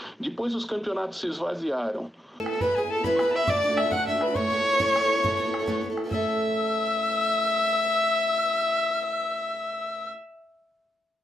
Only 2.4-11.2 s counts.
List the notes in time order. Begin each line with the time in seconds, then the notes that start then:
2.40 B3 E4 A4
2.46 A4 A5, bodhran
2.54 B3 E4 A4
2.61 E3 F#3 B3 E4 G#4 B4 B5, bodhran
2.75 F#3 B3 E4 G#4 G#5, bodhran
2.79 G#4
2.85 B3 E4
2.90 A4 A5
2.97 B3 E4 G#4
3.04 E3 F#3 B3 E4 G#4 B4 B5, bodhran
3.16 F#3 C#6, bodhran
3.21 B3 E4 G#4 B5
3.27 B3 E4 G#4
3.31 A5 B5
3.36 E5
3.41 B3 E4 G#4
3.47 D2 A2 D3 A3 D4 F#4 D5 D6, bodhran
3.63 D3 A3 D4 F#4, bodhran
3.70 D3 A3 D4 F#4
3.77 E5 E6, bodhran
3.84 D3 A3 D4 F#4
3.91 D2 A2 D3 A3 D4 F#4 F#5 F#6, bodhran
4.07 D3 A3 D4 F#4 E5 E6, bodhran
4.14 D3 A3 D4 F#4
4.21 B4 B5, bodhran
4.28 D3 A3 D4 F#4
4.35 C#3 A3 B3 E4 A4 C#5 C#6, bodhran
4.50 A3 B3 E4 A4, bodhran
4.57 B3 E4 A4
4.71 B3 E4 A4
4.79 C#3 A3 B3 E4 A4, bodhran
4.94 A3 B3 E4 A4, bodhran
5.01 B3 E4 A4
5.16 B3 E4 A4
5.23 C#3 A3 B3 E4 A4, bodhran
5.37 A3 B3 E4 A4, bodhran
5.45 B3 E4 A4
5.54 bodhran
5.59 B3 E4 A4
5.66 C#3 A3 B3 E4 A4, bodhran
5.81 A3 B3 E4, bodhran
5.85 A4
5.90 B3 E4 A4
5.97 bodhran
6.04 B3 E4 A4
6.09 A2 A3 C#4 E4 E5 E6, bodhran
6.14 A4